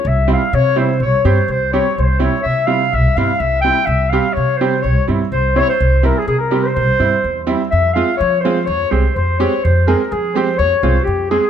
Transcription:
<<
  \new Staff \with { instrumentName = "Clarinet" } { \time 4/4 \tempo 4 = 125 e''8 f''8 des''8 c''8 des''8 c''8 c''8 des''8 | c''8 des''8 e''8 f''8 e''8 f''8 e''8 g''8 | e''8 f''8 des''8 c''8 des''8 r8 c''8 des''16 c''16~ | c''8 bes'16 aes'16 aes'16 bes'8 c''16 c''4. r8 |
e''8 f''8 des''8 c''8 des''8 c''8 c''8 des''8 | c''8 bes'8 aes'8 c''8 des''16. des''32 c''8 g'8 aes'8 | }
  \new Staff \with { instrumentName = "Accordion" } { \time 4/4 e''8 f''8 des''8 c''8 des''4 c''8 des''8 | c''8 des''8 e''8 f''8 e''8 f''8 e''8 g''8 | e''8 f''8 des''8 c''8 des''8 r8 c''8 des''16 c''16~ | c''8 bes'16 aes'16 aes'16 bes'8 c''16 c''4. r8 |
e''4 des''8 c''8 des''8 c''8 c''4 | c''8 bes'8 aes'8 c''8 des''4 g'8 aes'8 | }
  \new Staff \with { instrumentName = "Upright piano" } { \time 4/4 r8 <g c' e'>16 r8. <g c' e'>16 r8. <g c' g'>16 r8. <g c' g'>16 r16 | r8 <g c' e'>16 r8. <g c' e'>16 r8. <g c' e'>16 r8. <g c' e'>16 r16 | r8 <g c' g'>16 r8. <g c' g'>16 r8. <g c' e'>16 r8. <g c' e'>16 r16 | r8 <g c' e'>16 r8. <g c' g'>16 r8. <g c' e'>16 r8. <g c' e'>16 r16 |
r8 <aes c' f'>16 r8. <aes c' f'>16 r8. <aes c' g'>16 r8. <aes c' g'>16 r16 | r8 <aes c' aes'>16 r8. <aes c' g'>16 r8. <aes c' f'>16 r8. <aes c' aes'>16 r16 | }
  \new Staff \with { instrumentName = "Upright bass" } { \clef bass \time 4/4 c,4 c4 c,8 g,8 c,4 | c,4 c4 c,8 g,8 c,4 | c,4 c4 c,8 g,8 c,4 | c,4 c4 c,8 g,8 e,4 |
f,4 f4 f,8 c,8 f,4 | f,4 f4 f,8 c,8 f,4 | }
>>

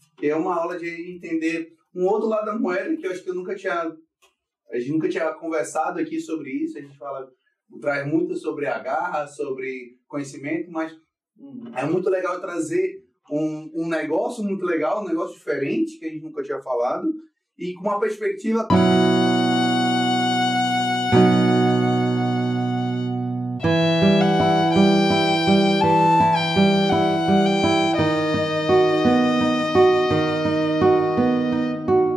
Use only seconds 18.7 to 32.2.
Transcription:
<<
  \new Staff \with { instrumentName = "Violin" } { \time 4/4 \key b \phrygian \tempo 4 = 55 fis''2.~ fis''8 r8 | e''8 fis''8 g''4 a''8 g''8 fis''8 g''8 | dis''2.~ dis''8 r8 | }
  \new Staff \with { instrumentName = "Nylon-string guitar" } { \time 4/4 \key b \phrygian <b, fis e'>2 <b, fis dis'>2 | \tuplet 3/2 { e8 g8 e'8 g8 e'8 g8 e8 e'8 g8 e'8 g8 e'8 } | \tuplet 3/2 { dis8 dis'8 fis'8 b8 dis'8 fis'8 dis8 dis'8 fis'8 b8 dis'8 fis'8 } | }
>>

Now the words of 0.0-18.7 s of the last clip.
É uma aula de entender um outro lado da moeda que eu acho que eu nunca tinha. A gente nunca tinha conversado aqui sobre isso. A gente fala, traz muito sobre a garra, sobre conhecimento, mas. É muito legal trazer um, um negócio muito legal, um negócio diferente que a gente nunca tinha falado e com uma perspectiva